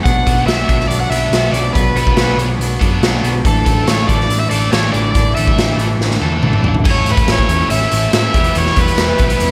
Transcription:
0.04 B1 B2 F#3 B3 F#5, kick, closed hi-hat
0.08 D4
0.26 B1 F#3 B3 D4 F#4, kick, closed hi-hat
0.46 B1 B2 F#3 B3 F#4 E5, snare, closed hi-hat
0.51 D4
0.68 B1 B2 F#3 B3 D4, kick, closed hi-hat
0.80 snare
0.88 B1 B2 F#3 B3 D5, closed hi-hat
0.92 D4
1.00 F#5
1.10 B1 F#3 B3 D4 F#4 E5, closed hi-hat
1.30 B1 B2 F#3 F#4, snare, closed hi-hat
1.35 B3 D4
1.52 B1 F#3 B3 D4 D5, closed hi-hat
1.56 B2
1.73 B1 B2 F#3 B4, kick, closed hi-hat
1.77 B3 D4
1.94 B1 B3 D4 F#4 B4, closed hi-hat
1.98 F#3
2.07 kick
2.15 B1 B2 F#3 B3 F#4, snare, closed hi-hat
2.20 D4
2.37 B1 F#3 B3 D4, closed hi-hat
2.41 B2
2.59 B1 B2 F#3 B3, closed hi-hat
2.64 D4
2.80 F#2 B3 D4 F#4, kick, closed hi-hat
2.84 F#3
3.02 B1 B2 F#3 B3 F#4, snare, closed hi-hat
3.06 D4
3.23 B1 B2 F#3 B3 D4, closed hi-hat
3.45 A1 A2 D3 E3 A3 D4 A4, kick, closed hi-hat
3.65 A1 E3 A3 D4 A4, kick, closed hi-hat
3.86 A1 D3 E3 A3 D4 A4 C#5, snare, closed hi-hat
4.07 A1 A2 D3 E3 A3 D4 D5, kick, closed hi-hat
4.20 snare
4.29 A1 D3 E3 A3, closed hi-hat
4.33 D4
4.40 E5
4.50 A1 E3 A3 D4 A4 D5, closed hi-hat
4.71 A1 D3 E3 A3 D4 A4 C#5, snare, closed hi-hat
4.91 A1 A2 D3 E3 A3 D4 D5, closed hi-hat
5.12 A1 A2 D3 E3 A3 D5, kick, closed hi-hat
5.17 D4
5.35 A1 E3 A3 D4 A4 E5, closed hi-hat
5.47 kick
5.56 A1 D3 E3 A3 D4 A4, snare, closed hi-hat
5.78 A1 D3 E3 A3 D4, closed hi-hat
5.82 A2
5.99 A1 D3 E3, snare
6.03 A3 D4
6.11 snare
6.21 E2 E3 A3 D4 A4, high tom
6.32 high tom
6.43 A1 D3 E3 A3 D4 A4, mid tom
6.53 mid tom
6.62 A1 A3 D4, floor tom
6.66 A2 D3 E3
6.74 floor tom
6.83 A1 A2 C#4 E4 C#5 E5 A5 E6, kick, crash
6.88 A4 C#5
7.05 A1 A3, closed hi-hat
7.11 B4
7.17 kick, closed hi-hat
7.27 A1 E4, snare, closed hi-hat
7.32 C#5
7.38 kick
7.49 E2 C#4, closed hi-hat
7.70 A1 E3 E5, closed hi-hat
7.91 A1 A3, closed hi-hat
8.13 A2 C#4 E5, snare, closed hi-hat
8.33 E1 E3 G3 B3 E4 G4 G5, kick, closed hi-hat
8.38 B4
8.44 closed hi-hat
8.55 E1 E3 C#5, closed hi-hat
8.66 snare
8.76 E1 G3 B4, kick, closed hi-hat
8.88 closed hi-hat
8.97 E1 E4, snare, closed hi-hat
9.18 B1 B3, kick, closed hi-hat
9.30 closed hi-hat
9.40 E1 E3, closed hi-hat

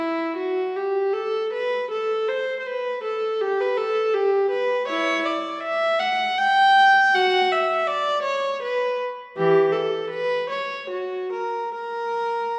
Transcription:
Already playing: E4
0.37 F#4
0.76 G4
1.14 A4
1.53 B4
1.91 A4
2.29 C5
2.59 C5
2.66 B4
3.03 A4
3.41 G4
3.61 B4
3.77 A4
4.14 G4
4.50 B4
4.88 E4 C#5
5.25 D5
5.63 E5
6.00 F#5
6.38 G5
7.14 F#4 F#5
7.52 E5
7.87 D5
8.22 C#5
8.63 B4
9.37 E3 G4
9.72 A4
10.10 B4
10.50 C#5
10.90 F#4
11.32 A#4
11.74 A#4

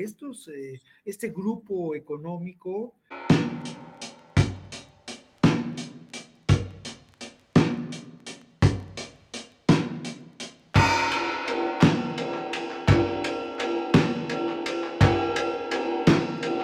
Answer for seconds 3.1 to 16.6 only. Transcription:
3.30 snare, closed hi-hat
3.65 closed hi-hat
4.01 closed hi-hat
4.37 kick, closed hi-hat
4.72 closed hi-hat
5.08 closed hi-hat
5.43 snare, closed hi-hat
5.77 closed hi-hat
6.13 closed hi-hat
6.49 kick, closed hi-hat
6.85 closed hi-hat
7.21 closed hi-hat
7.55 snare, closed hi-hat
7.92 closed hi-hat
8.27 closed hi-hat
8.62 kick, closed hi-hat
8.97 closed hi-hat
9.34 closed hi-hat
9.69 snare, closed hi-hat
10.05 closed hi-hat
10.40 closed hi-hat
10.75 kick, clap, crash
11.12 ride
11.46 clap, ride
11.81 snare, clap, ride
12.18 ride
12.34 clap
12.53 ride
12.71 clap
12.88 kick, clap, ride
13.24 ride
13.59 clap, ride
13.94 snare, clap, ride
14.29 ride
14.49 clap
14.66 ride
14.84 clap
15.01 kick, clap, ride
15.36 ride
15.71 clap, ride
16.07 snare, clap, ride
16.43 ride

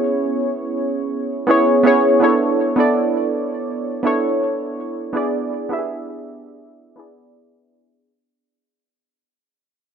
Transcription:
Already playing: B3 C#4 E4 G#4 C#5
1.47 B3 C#4 E4 G#4 C#5
1.83 B3 C#4 E4 G#4 C#5
2.20 B3 D4 E4 A4 C#5
2.76 B3 D4 E4 A4
2.80 D5
4.03 B3 D4 E4 A4 C#5
5.13 B3 D4 E4 G#4 D5
5.69 B3 D4 E4 G4 E5
5.79 G#4
6.96 B3 D4 E4 G#4 D5

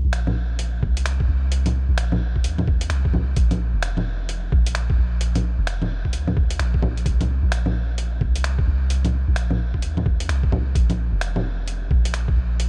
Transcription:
0.04 A#1
0.13 finger snap, closed hi-hat
0.27 low bongo
0.59 closed hi-hat
0.82 C2, kick
0.97 closed hi-hat
1.06 finger snap, closed hi-hat
1.20 kick
1.28 C2
1.52 closed hi-hat
1.66 closed hi-hat, low bongo
1.88 A#1
1.98 finger snap, closed hi-hat
2.12 low bongo
2.36 kick
2.43 D#2, closed hi-hat
2.58 low bongo
2.68 kick
2.81 closed hi-hat
2.89 C2, finger snap, closed hi-hat
3.05 kick
3.12 C2, low bongo
3.36 A#1, kick, closed hi-hat
3.51 closed hi-hat, low bongo
3.73 F1
3.83 finger snap, closed hi-hat
3.97 low bongo
4.29 closed hi-hat
4.52 A#1, kick
4.66 closed hi-hat
4.75 finger snap, closed hi-hat
4.90 kick
4.98 A#1
5.21 closed hi-hat
5.35 closed hi-hat, low bongo
5.58 F1
5.67 finger snap, closed hi-hat
5.82 low bongo
6.05 kick
6.13 D2, closed hi-hat
6.27 low bongo
6.37 kick
6.50 closed hi-hat
6.59 A#1, finger snap, closed hi-hat
6.74 kick
6.82 A#1, low bongo
6.97 closed hi-hat
7.06 C2, kick, closed hi-hat
7.21 closed hi-hat, low bongo
7.43 A#1
7.52 finger snap, closed hi-hat
7.66 low bongo
7.98 closed hi-hat
8.21 C2, kick
8.36 closed hi-hat
8.44 finger snap, closed hi-hat
8.59 kick
8.67 C2
8.90 closed hi-hat
9.05 closed hi-hat, low bongo
9.28 A#1
9.36 finger snap, closed hi-hat
9.50 low bongo
9.74 kick
9.82 D#2, closed hi-hat
9.97 low bongo
10.06 kick
10.20 closed hi-hat
10.29 C2, finger snap, closed hi-hat
10.43 kick
10.52 C2, low bongo
10.75 A#1, kick, closed hi-hat
10.90 closed hi-hat, low bongo
11.12 F1
11.21 finger snap, closed hi-hat
11.36 low bongo
11.68 closed hi-hat
11.91 A#1, kick
12.05 closed hi-hat
12.14 finger snap, closed hi-hat
12.28 kick
12.36 A#1
12.60 closed hi-hat

